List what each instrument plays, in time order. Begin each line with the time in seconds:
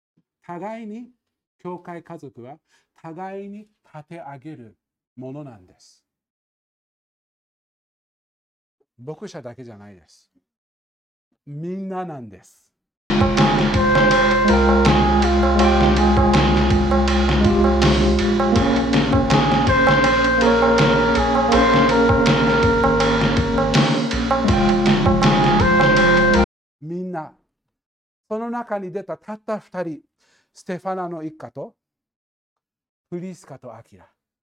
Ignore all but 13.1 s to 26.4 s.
Already playing: sub bass F1, tine electric piano G#3 F4 G5
13.21 kick, tabla na
13.37 muted trumpet G#4, snare, ride, tabla na
13.58 snare, tabla na
13.74 muted trumpet C5, kick, ride
13.95 snare, tabla na
14.11 ride, tabla na
14.31 ride, tabla na
14.44 tine electric piano G#3, ride
14.49 sub bass C2, tine electric piano F4, muted trumpet A#4
14.53 tine electric piano G5
14.69 tabla na
14.85 muted trumpet G#4, snare, ride, tabla na
15.06 tabla na
15.22 muted trumpet F4, ride
15.43 tabla na
15.55 tine electric piano G#3, ride
15.60 tine electric piano F4, muted trumpet G4, tabla na
15.65 tine electric piano G5
15.80 snare, tabla na
15.96 muted trumpet G#4, ride
16.17 kick, tabla na
16.34 snare, ride, tabla na
16.53 snare, tabla na
16.70 sub bass C2, kick, ride
16.91 tabla na
17.08 ride, tabla na
17.28 snare, tabla na
17.40 tine electric piano G#3
17.44 tine electric piano F4, kick, ride
17.49 tine electric piano G4
17.64 tabla na
17.82 snare, open hi-hat, tabla na
18.01 tabla na
18.19 sub bass A#1, ride
18.40 tabla na
18.52 tine electric piano A#3, kick, ride, tabla na
18.56 tine electric piano G#4
18.61 tine electric piano C#4
18.76 ride, tabla na
18.93 snare, ride
19.13 kick, tabla na
19.30 muted trumpet G#4, snare, ride, tabla na
19.51 snare, tabla na
19.67 muted trumpet C5, kick, ride
19.87 snare, tabla na
20.04 ride, tabla na
20.24 ride, tabla na
20.37 tine electric piano A#3, ride
20.42 tine electric piano G#4, muted trumpet A#4
20.46 tine electric piano C#5
20.62 tabla na
20.78 snare, ride, tabla na
20.99 tabla na
21.15 sub bass A#1, muted trumpet G#4, ride
21.35 tabla na
21.48 tine electric piano A#3, ride, tabla na
21.53 sub bass A#1, tine electric piano G#4, muted trumpet C5
21.57 tine electric piano C#4
21.72 snare, tabla na
21.89 muted trumpet A#4, ride
22.09 kick, tabla na
22.26 snare, ride, tabla na
22.47 snare, tabla na
22.63 kick, ride
22.84 sub bass G#1, tabla na
23.00 ride, tabla na
23.20 snare, tabla na
23.37 kick, ride
23.58 tabla na
23.74 snare, open hi-hat, tabla na
23.94 tabla na
24.11 sub bass A#1, ride
24.31 tabla na
24.44 tine electric piano G#3, kick, ride, tabla na
24.48 sub bass F1, string machine F3 F4, tine electric piano F4
24.53 tine electric piano G5
24.68 ride, tabla na
24.86 snare, ride
25.06 kick, tabla na
25.22 muted trumpet G#4, snare, ride, tabla na
25.42 snare, tabla na
25.59 muted trumpet C5, kick, ride
25.80 snare, tabla na
25.97 ride, tabla na
26.16 ride, tabla na
26.30 tine electric piano G#3, ride
26.34 sub bass C2, tine electric piano F4, muted trumpet A#4
26.39 tine electric piano G5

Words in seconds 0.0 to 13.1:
互いに、教会家族は互いに立て上げるものなんです。牧者だけじゃないです。みんななんです。